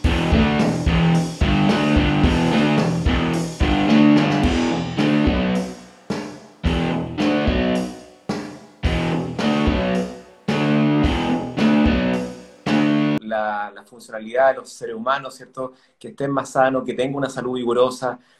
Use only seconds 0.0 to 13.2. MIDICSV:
0, 0, Header, 1, 3, 480
1, 0, Start_track
1, 0, Tempo, 549451
1, 37, Time_signature, 4, 2, 24, 8
1, 11511, End_track
2, 0, Start_track
2, 0, Title_t, "Overdriven electric guitar"
2, 0, Program_c, 0, 29
2, 42, Note_on_c, 0, 40, 99
2, 49, Note_on_c, 0, 47, 105
2, 53, Note_on_c, 0, 52, 109
2, 271, Note_off_c, 0, 40, 0
2, 274, Note_off_c, 0, 47, 0
2, 276, Note_off_c, 0, 52, 0
2, 280, Note_on_c, 0, 50, 92
2, 286, Note_on_c, 0, 57, 102
2, 293, Note_on_c, 0, 62, 101
2, 510, Note_off_c, 0, 50, 0
2, 512, Note_off_c, 0, 57, 0
2, 514, Note_on_c, 0, 40, 63
2, 516, Note_off_c, 0, 62, 0
2, 516, Note_on_c, 0, 47, 77
2, 706, Note_off_c, 0, 40, 0
2, 707, Note_off_c, 0, 47, 0
2, 759, Note_on_c, 0, 40, 93
2, 767, Note_on_c, 0, 47, 106
2, 769, Note_on_c, 0, 52, 100
2, 988, Note_off_c, 0, 40, 0
2, 992, Note_off_c, 0, 47, 0
2, 993, Note_off_c, 0, 52, 0
2, 1233, Note_on_c, 0, 43, 94
2, 1235, Note_on_c, 0, 50, 113
2, 1245, Note_on_c, 0, 55, 110
2, 1457, Note_off_c, 0, 50, 0
2, 1465, Note_off_c, 0, 43, 0
2, 1468, Note_on_c, 0, 50, 104
2, 1471, Note_off_c, 0, 55, 0
2, 1474, Note_on_c, 0, 57, 97
2, 1477, Note_on_c, 0, 62, 104
2, 1702, Note_off_c, 0, 50, 0
2, 1705, Note_off_c, 0, 57, 0
2, 1707, Note_off_c, 0, 62, 0
2, 1708, Note_on_c, 0, 43, 81
2, 1717, Note_on_c, 0, 50, 101
2, 1722, Note_on_c, 0, 55, 92
2, 1941, Note_off_c, 0, 43, 0
2, 1945, Note_on_c, 0, 40, 102
2, 1947, Note_off_c, 0, 50, 0
2, 1949, Note_off_c, 0, 55, 0
2, 1959, Note_on_c, 0, 47, 93
2, 1959, Note_on_c, 0, 52, 98
2, 2180, Note_off_c, 0, 40, 0
2, 2187, Note_off_c, 0, 47, 0
2, 2187, Note_off_c, 0, 52, 0
2, 2198, Note_on_c, 0, 50, 101
2, 2205, Note_on_c, 0, 57, 96
2, 2209, Note_on_c, 0, 62, 107
2, 2427, Note_off_c, 0, 50, 0
2, 2430, Note_off_c, 0, 57, 0
2, 2432, Note_off_c, 0, 62, 0
2, 2432, Note_on_c, 0, 40, 66
2, 2437, Note_on_c, 0, 47, 72
2, 2623, Note_off_c, 0, 40, 0
2, 2626, Note_off_c, 0, 47, 0
2, 2670, Note_on_c, 0, 40, 86
2, 2677, Note_on_c, 0, 47, 92
2, 2684, Note_on_c, 0, 52, 100
2, 2903, Note_off_c, 0, 40, 0
2, 2907, Note_off_c, 0, 47, 0
2, 2910, Note_off_c, 0, 52, 0
2, 3147, Note_on_c, 0, 43, 88
2, 3157, Note_on_c, 0, 50, 107
2, 3163, Note_on_c, 0, 55, 110
2, 3378, Note_off_c, 0, 50, 0
2, 3382, Note_off_c, 0, 43, 0
2, 3388, Note_off_c, 0, 55, 0
2, 3389, Note_on_c, 0, 50, 99
2, 3391, Note_on_c, 0, 57, 101
2, 3399, Note_on_c, 0, 62, 112
2, 3623, Note_off_c, 0, 50, 0
2, 3625, Note_off_c, 0, 57, 0
2, 3628, Note_off_c, 0, 62, 0
2, 3635, Note_on_c, 0, 43, 84
2, 3641, Note_on_c, 0, 50, 96
2, 3647, Note_on_c, 0, 55, 88
2, 3866, Note_off_c, 0, 43, 0
2, 3869, Note_off_c, 0, 50, 0
2, 3869, Note_on_c, 0, 40, 91
2, 3873, Note_off_c, 0, 55, 0
2, 3873, Note_on_c, 0, 47, 100
2, 3881, Note_on_c, 0, 52, 106
2, 4102, Note_off_c, 0, 40, 0
2, 4106, Note_off_c, 0, 47, 0
2, 4111, Note_off_c, 0, 52, 0
2, 4112, Note_on_c, 0, 40, 64
2, 4116, Note_on_c, 0, 47, 64
2, 4306, Note_off_c, 0, 40, 0
2, 4308, Note_off_c, 0, 47, 0
2, 4347, Note_on_c, 0, 50, 89
2, 4356, Note_on_c, 0, 57, 93
2, 4363, Note_on_c, 0, 62, 95
2, 4584, Note_off_c, 0, 50, 0
2, 4587, Note_on_c, 0, 47, 85
2, 4589, Note_off_c, 0, 57, 0
2, 4593, Note_off_c, 0, 62, 0
2, 4597, Note_on_c, 0, 54, 92
2, 4605, Note_on_c, 0, 59, 83
2, 4825, Note_off_c, 0, 47, 0
2, 4830, Note_off_c, 0, 54, 0
2, 4834, Note_off_c, 0, 59, 0
2, 5801, Note_on_c, 0, 40, 92
2, 5808, Note_on_c, 0, 47, 95
2, 5811, Note_on_c, 0, 52, 109
2, 6020, Note_off_c, 0, 40, 0
2, 6025, Note_off_c, 0, 47, 0
2, 6031, Note_on_c, 0, 40, 65
2, 6035, Note_on_c, 0, 47, 73
2, 6040, Note_off_c, 0, 52, 0
2, 6229, Note_off_c, 0, 40, 0
2, 6232, Note_off_c, 0, 47, 0
2, 6271, Note_on_c, 0, 50, 96
2, 6283, Note_on_c, 0, 57, 95
2, 6283, Note_on_c, 0, 62, 101
2, 6510, Note_off_c, 0, 50, 0
2, 6514, Note_on_c, 0, 47, 77
2, 6517, Note_off_c, 0, 57, 0
2, 6517, Note_off_c, 0, 62, 0
2, 6526, Note_on_c, 0, 54, 85
2, 6529, Note_on_c, 0, 59, 82
2, 6753, Note_off_c, 0, 47, 0
2, 6759, Note_off_c, 0, 54, 0
2, 6760, Note_off_c, 0, 59, 0
2, 7719, Note_on_c, 0, 40, 90
2, 7720, Note_on_c, 0, 47, 98
2, 7729, Note_on_c, 0, 52, 110
2, 7956, Note_off_c, 0, 40, 0
2, 7957, Note_off_c, 0, 47, 0
2, 7961, Note_off_c, 0, 52, 0
2, 7965, Note_on_c, 0, 40, 58
2, 7968, Note_on_c, 0, 47, 72
2, 8159, Note_off_c, 0, 40, 0
2, 8160, Note_off_c, 0, 47, 0
2, 8206, Note_on_c, 0, 50, 85
2, 8211, Note_on_c, 0, 57, 84
2, 8217, Note_on_c, 0, 62, 101
2, 8435, Note_off_c, 0, 50, 0
2, 8438, Note_on_c, 0, 47, 81
2, 8442, Note_off_c, 0, 57, 0
2, 8445, Note_off_c, 0, 62, 0
2, 8446, Note_on_c, 0, 54, 98
2, 8451, Note_on_c, 0, 59, 88
2, 8676, Note_off_c, 0, 47, 0
2, 8679, Note_off_c, 0, 54, 0
2, 8682, Note_off_c, 0, 59, 0
2, 9164, Note_on_c, 0, 50, 101
2, 9164, Note_on_c, 0, 57, 102
2, 9175, Note_on_c, 0, 62, 94
2, 9628, Note_on_c, 0, 40, 95
2, 9631, Note_off_c, 0, 50, 0
2, 9634, Note_on_c, 0, 47, 91
2, 9637, Note_off_c, 0, 57, 0
2, 9641, Note_on_c, 0, 52, 99
2, 9643, Note_off_c, 0, 62, 0
2, 9854, Note_off_c, 0, 40, 0
2, 9858, Note_off_c, 0, 47, 0
2, 9864, Note_on_c, 0, 40, 61
2, 9869, Note_on_c, 0, 47, 74
2, 9875, Note_off_c, 0, 52, 0
2, 10066, Note_off_c, 0, 40, 0
2, 10068, Note_off_c, 0, 47, 0
2, 10114, Note_on_c, 0, 50, 77
2, 10122, Note_on_c, 0, 57, 93
2, 10124, Note_on_c, 0, 62, 92
2, 10344, Note_off_c, 0, 50, 0
2, 10348, Note_on_c, 0, 47, 76
2, 10355, Note_off_c, 0, 57, 0
2, 10356, Note_off_c, 0, 62, 0
2, 10358, Note_on_c, 0, 54, 82
2, 10363, Note_on_c, 0, 59, 95
2, 10587, Note_off_c, 0, 47, 0
2, 10593, Note_off_c, 0, 54, 0
2, 10595, Note_off_c, 0, 59, 0
2, 11064, Note_on_c, 0, 50, 94
2, 11071, Note_on_c, 0, 57, 94
2, 11071, Note_on_c, 0, 62, 105
2, 11511, Note_off_c, 0, 50, 0
2, 11511, Note_off_c, 0, 57, 0
2, 11511, Note_off_c, 0, 62, 0
2, 11511, End_track
3, 0, Start_track
3, 0, Title_t, "Drums"
3, 34, Note_on_c, 9, 46, 64
3, 39, Note_on_c, 9, 36, 119
3, 121, Note_off_c, 9, 46, 0
3, 126, Note_off_c, 9, 36, 0
3, 280, Note_on_c, 9, 36, 126
3, 367, Note_off_c, 9, 36, 0
3, 519, Note_on_c, 9, 38, 116
3, 519, Note_on_c, 9, 46, 59
3, 606, Note_off_c, 9, 38, 0
3, 606, Note_off_c, 9, 46, 0
3, 755, Note_on_c, 9, 36, 109
3, 843, Note_off_c, 9, 36, 0
3, 1000, Note_on_c, 9, 46, 65
3, 1087, Note_off_c, 9, 46, 0
3, 1235, Note_on_c, 9, 36, 103
3, 1323, Note_off_c, 9, 36, 0
3, 1478, Note_on_c, 9, 38, 110
3, 1478, Note_on_c, 9, 46, 57
3, 1565, Note_off_c, 9, 38, 0
3, 1565, Note_off_c, 9, 46, 0
3, 1715, Note_on_c, 9, 36, 108
3, 1802, Note_off_c, 9, 36, 0
3, 1952, Note_on_c, 9, 46, 72
3, 1953, Note_on_c, 9, 36, 114
3, 2039, Note_off_c, 9, 46, 0
3, 2040, Note_off_c, 9, 36, 0
3, 2425, Note_on_c, 9, 38, 106
3, 2425, Note_on_c, 9, 46, 60
3, 2512, Note_off_c, 9, 38, 0
3, 2512, Note_off_c, 9, 46, 0
3, 2673, Note_on_c, 9, 36, 106
3, 2760, Note_off_c, 9, 36, 0
3, 2912, Note_on_c, 9, 46, 60
3, 2999, Note_off_c, 9, 46, 0
3, 3154, Note_on_c, 9, 36, 102
3, 3241, Note_off_c, 9, 36, 0
3, 3395, Note_on_c, 9, 38, 61
3, 3483, Note_off_c, 9, 38, 0
3, 3634, Note_on_c, 9, 38, 91
3, 3721, Note_off_c, 9, 38, 0
3, 3758, Note_on_c, 9, 38, 91
3, 3845, Note_off_c, 9, 38, 0
3, 3873, Note_on_c, 9, 49, 109
3, 3877, Note_on_c, 9, 36, 107
3, 3960, Note_off_c, 9, 49, 0
3, 3964, Note_off_c, 9, 36, 0
3, 4355, Note_on_c, 9, 38, 107
3, 4355, Note_on_c, 9, 46, 52
3, 4443, Note_off_c, 9, 38, 0
3, 4443, Note_off_c, 9, 46, 0
3, 4602, Note_on_c, 9, 36, 102
3, 4689, Note_off_c, 9, 36, 0
3, 4849, Note_on_c, 9, 46, 55
3, 4936, Note_off_c, 9, 46, 0
3, 5329, Note_on_c, 9, 38, 99
3, 5329, Note_on_c, 9, 46, 54
3, 5416, Note_off_c, 9, 38, 0
3, 5416, Note_off_c, 9, 46, 0
3, 5813, Note_on_c, 9, 36, 105
3, 5821, Note_on_c, 9, 46, 60
3, 5900, Note_off_c, 9, 36, 0
3, 5908, Note_off_c, 9, 46, 0
3, 6290, Note_on_c, 9, 38, 96
3, 6290, Note_on_c, 9, 46, 47
3, 6377, Note_off_c, 9, 38, 0
3, 6377, Note_off_c, 9, 46, 0
3, 6530, Note_on_c, 9, 36, 97
3, 6617, Note_off_c, 9, 36, 0
3, 6771, Note_on_c, 9, 46, 58
3, 6858, Note_off_c, 9, 46, 0
3, 7244, Note_on_c, 9, 38, 105
3, 7244, Note_on_c, 9, 46, 53
3, 7331, Note_off_c, 9, 38, 0
3, 7331, Note_off_c, 9, 46, 0
3, 7728, Note_on_c, 9, 36, 109
3, 7732, Note_on_c, 9, 46, 58
3, 7816, Note_off_c, 9, 36, 0
3, 7819, Note_off_c, 9, 46, 0
3, 8200, Note_on_c, 9, 38, 102
3, 8200, Note_on_c, 9, 46, 54
3, 8287, Note_off_c, 9, 38, 0
3, 8287, Note_off_c, 9, 46, 0
3, 8447, Note_on_c, 9, 36, 102
3, 8535, Note_off_c, 9, 36, 0
3, 8689, Note_on_c, 9, 46, 55
3, 8777, Note_off_c, 9, 46, 0
3, 9159, Note_on_c, 9, 38, 103
3, 9159, Note_on_c, 9, 46, 54
3, 9247, Note_off_c, 9, 38, 0
3, 9247, Note_off_c, 9, 46, 0
3, 9644, Note_on_c, 9, 36, 106
3, 9648, Note_on_c, 9, 46, 58
3, 9731, Note_off_c, 9, 36, 0
3, 9735, Note_off_c, 9, 46, 0
3, 10121, Note_on_c, 9, 38, 100
3, 10121, Note_on_c, 9, 46, 48
3, 10208, Note_off_c, 9, 38, 0
3, 10208, Note_off_c, 9, 46, 0
3, 10359, Note_on_c, 9, 36, 99
3, 10446, Note_off_c, 9, 36, 0
3, 10600, Note_on_c, 9, 46, 52
3, 10687, Note_off_c, 9, 46, 0
3, 11065, Note_on_c, 9, 38, 101
3, 11065, Note_on_c, 9, 46, 51
3, 11152, Note_off_c, 9, 38, 0
3, 11152, Note_off_c, 9, 46, 0
3, 11511, End_track
0, 0, End_of_file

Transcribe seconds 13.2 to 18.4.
la, funcionalidad de los seres humanos, ¿cierto? Que estén más sanos, que tengan una salud vigorosa,